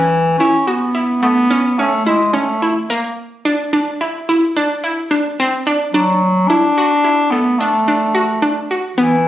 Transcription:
Already playing: bass clarinet E3, synth arpeggio sound C#4
0.39 bass clarinet C#4, synth arpeggio sound E4
0.67 bass clarinet B3, synth arpeggio sound F#4
0.95 synth arpeggio sound E4
1.22 synth arpeggio sound A3, bass clarinet B3
1.50 synth arpeggio sound C#4
1.78 bass clarinet A3, synth arpeggio sound C#4
2.06 bass clarinet G#3, synth arpeggio sound E4
2.33 bass clarinet A3, synth arpeggio sound C#4
2.62 synth arpeggio sound E4
2.90 synth arpeggio sound A#3
3.45 synth arpeggio sound D4
3.73 synth arpeggio sound D4
4.01 synth arpeggio sound E4
4.29 synth arpeggio sound E4
4.57 synth arpeggio sound D4
4.84 synth arpeggio sound E4
5.11 synth arpeggio sound D4
5.40 synth arpeggio sound C4
5.67 synth arpeggio sound D4
5.93 bass clarinet F#3, synth arpeggio sound D4
6.48 bass clarinet D4, synth arpeggio sound E4
6.78 synth arpeggio sound F#4
7.04 synth arpeggio sound E4
7.31 synth arpeggio sound A3, bass clarinet B3
7.59 bass clarinet A3, synth arpeggio sound D4
7.88 synth arpeggio sound D4
8.15 synth arpeggio sound F#4
8.42 synth arpeggio sound D4
8.71 synth arpeggio sound F#4
8.97 bass clarinet E3, synth arpeggio sound B3

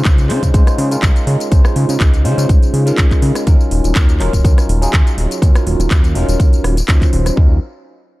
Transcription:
Already playing: tine electric piano G#3 C#4 D#4 F4 C5
0.05 analog synth bass C#2, kick, clap, closed hi-hat, tambourine
0.18 closed hi-hat, tambourine
0.29 analog synth bass C#3, tine electric piano G#3 C#4 D#4 F4 C5, clap, open hi-hat
0.43 analog synth bass C#3, kick, closed hi-hat, tambourine
0.54 analog synth bass C#2, kick, closed hi-hat, tambourine
0.67 cross-stick, closed hi-hat, tambourine
0.78 analog synth bass C#3, open hi-hat
0.91 tine electric piano G#3 C#4 D#4 F4 A#4, closed hi-hat, tambourine
1.02 analog synth bass C#2, kick, clap, closed hi-hat, tambourine
1.16 closed hi-hat, tambourine
1.27 analog synth bass C#3, open hi-hat
1.40 closed hi-hat, tambourine
1.51 analog synth bass C#2, tine electric piano G#3 C#4 D#4 F4 C5, kick, closed hi-hat, tambourine
1.65 cross-stick, tambourine
1.76 analog synth bass C#3, open hi-hat
1.89 analog synth bass C#3, closed hi-hat, tambourine
2.00 analog synth bass C#2, kick, clap, closed hi-hat, tambourine
2.14 closed hi-hat, tambourine
2.24 analog synth bass C#3, tine electric piano G#3 C#4 D#4 F4 C5, open hi-hat
2.38 analog synth bass C#3, closed hi-hat, tambourine
2.49 analog synth bass C#2, kick, closed hi-hat, tambourine
2.62 analog synth bass C#3, closed hi-hat, tambourine
2.73 analog synth bass C#3, open hi-hat
2.86 tine electric piano G#3 C#4 D#4 F4 A#4, closed hi-hat, tambourine
2.98 analog synth bass C#2, kick, clap, closed hi-hat, tambourine
3.11 kick, clap, closed hi-hat, tambourine
3.22 analog synth bass C#3, open hi-hat
3.35 cross-stick, closed hi-hat, tambourine
3.46 analog synth bass D#2, tine electric piano F#3 C#4 D#4 F4 A#4, kick, closed hi-hat, tambourine
3.61 tambourine
3.71 analog synth bass D#1, open hi-hat
3.84 analog synth bass D#1, closed hi-hat, tambourine
3.95 analog synth bass D#2, kick, clap, closed hi-hat, tambourine
4.09 closed hi-hat, tambourine
4.19 analog synth bass D#1, tine electric piano F#3 C#4 D#4 F4 A#4, clap, open hi-hat
4.33 analog synth bass D#1, kick, closed hi-hat, tambourine
4.44 analog synth bass D#2, kick, closed hi-hat, tambourine
4.58 cross-stick, closed hi-hat, tambourine
4.69 analog synth bass D#1, open hi-hat
4.81 tine electric piano F#3 C#4 D#4 F4 G#4, closed hi-hat, tambourine
4.93 analog synth bass D#2, kick, clap, closed hi-hat, tambourine
5.07 closed hi-hat, tambourine
5.17 analog synth bass D#1, open hi-hat
5.31 closed hi-hat, tambourine
5.42 analog synth bass D#2, tine electric piano F#3 C#4 D#4 F4 A#4, kick, closed hi-hat, tambourine
5.55 cross-stick, closed hi-hat, tambourine
5.66 analog synth bass D#1, open hi-hat
5.79 analog synth bass D#1, closed hi-hat, tambourine
5.91 analog synth bass D#2, kick, clap, closed hi-hat, tambourine
6.04 closed hi-hat, tambourine
6.15 analog synth bass D#1, tine electric piano F#3 C#4 D#4 F4 A#4, open hi-hat
6.28 analog synth bass D#1, closed hi-hat, tambourine
6.40 analog synth bass D#2, kick, closed hi-hat, tambourine
6.52 analog synth bass D#1, closed hi-hat, tambourine
6.64 analog synth bass D#1, cross-stick, open hi-hat
6.77 closed hi-hat, tambourine
6.88 analog synth bass D#2, tine electric piano F#3 C#4 D#4 F4 C5, kick, clap, closed hi-hat, tambourine
7.01 kick, clap, closed hi-hat, tambourine
7.13 analog synth bass D#1, open hi-hat
7.26 cross-stick, closed hi-hat, tambourine
7.36 analog synth bass D#2, tine electric piano F#3 C#4 D#4 F4 A#4, kick

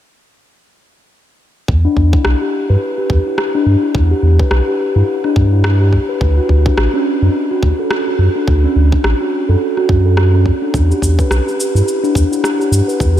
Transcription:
1.68 sub bass E2, kick
1.85 steel tongue drum D4
1.97 sub bass E2, kick
2.13 steel tongue drum E4, kick
2.25 sub bass B1, cross-stick
2.41 steel tongue drum G4
2.70 sub bass G2, steel tongue drum B4
2.98 steel tongue drum G4
3.10 sub bass E2, kick
3.27 steel tongue drum E4
3.38 cross-stick
3.55 steel tongue drum D4
3.66 sub bass G2
3.83 steel tongue drum E4
3.95 sub bass E2, kick
4.11 steel tongue drum G4
4.23 sub bass E2
4.39 steel tongue drum B4, kick
4.51 sub bass B1, cross-stick
4.68 steel tongue drum G4
4.96 sub bass G2, steel tongue drum E4
5.24 steel tongue drum D4, cross-stick
5.36 sub bass G2, kick
5.53 steel tongue drum E4
5.64 cross-stick
5.81 steel tongue drum G4
5.93 kick
6.09 steel tongue drum B4
6.21 sub bass D2, kick
6.37 steel tongue drum F#4
6.49 sub bass D2, kick
6.66 steel tongue drum D4, kick
6.78 sub bass A1, cross-stick
6.94 steel tongue drum C#4
7.22 sub bass F#2, steel tongue drum D4
7.51 steel tongue drum F#4
7.63 sub bass D2, kick
7.79 steel tongue drum A4
7.91 cross-stick
8.07 steel tongue drum F#4
8.19 sub bass F#2
8.36 steel tongue drum D4
8.47 sub bass D2, kick
8.64 steel tongue drum C#4
8.76 sub bass D2
8.92 steel tongue drum D4, kick
9.04 sub bass A1, cross-stick
9.20 steel tongue drum F#4
9.49 sub bass F#2, steel tongue drum A4
9.77 steel tongue drum F#4, cross-stick
9.89 sub bass F#2, steel tongue drum C#4, kick
10.06 steel tongue drum A4
10.17 cross-stick
10.34 steel tongue drum C#4
10.46 kick
10.62 steel tongue drum D4
10.74 sub bass E2, kick, cabasa
10.91 steel tongue drum G4, cabasa
11.02 sub bass E2, kick, cabasa
11.19 steel tongue drum B4, kick, cabasa
11.30 sub bass B1, cross-stick, cabasa
11.47 steel tongue drum G4, cabasa
11.60 cabasa
11.75 sub bass G2, steel tongue drum E4, cabasa
11.88 cabasa
12.04 steel tongue drum D4, cabasa
12.15 sub bass E2, kick, cabasa
12.32 steel tongue drum E4, cabasa
12.44 cross-stick, cabasa
12.60 steel tongue drum G4, cabasa
12.72 sub bass G2, cabasa
12.88 steel tongue drum B4, cabasa
13.00 sub bass E2, kick, cabasa

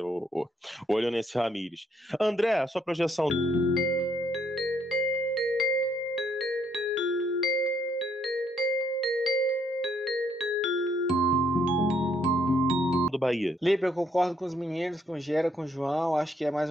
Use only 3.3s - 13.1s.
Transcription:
Already playing: felt piano F2 F3 G#3
3.30 felt piano C3, vibraphone F4
3.54 felt piano F3
3.77 vibraphone C5
4.35 vibraphone G#4
4.58 vibraphone A#4
4.91 vibraphone C5
5.37 vibraphone A#4
5.60 vibraphone C5
6.18 vibraphone G#4
6.41 vibraphone A#4
6.75 vibraphone G#4
6.97 vibraphone F4
7.43 vibraphone C5
8.01 vibraphone G#4
8.24 vibraphone A#4
8.58 vibraphone C5
9.03 vibraphone A#4
9.26 vibraphone C5
9.84 vibraphone G#4
10.07 vibraphone A#4
10.41 vibraphone G#4
10.64 vibraphone F4
11.09 felt piano F2, vibraphone C6
11.32 felt piano C3
11.55 felt piano F3
11.67 vibraphone G#5
11.78 felt piano G#3
11.90 vibraphone A#5
12.23 felt piano F2, vibraphone C6
12.48 felt piano C3
12.70 felt piano F3, vibraphone A#5
12.93 felt piano F2, vibraphone C6

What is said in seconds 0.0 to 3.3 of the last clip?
o, olho nesse Ramires. André, a sua projeção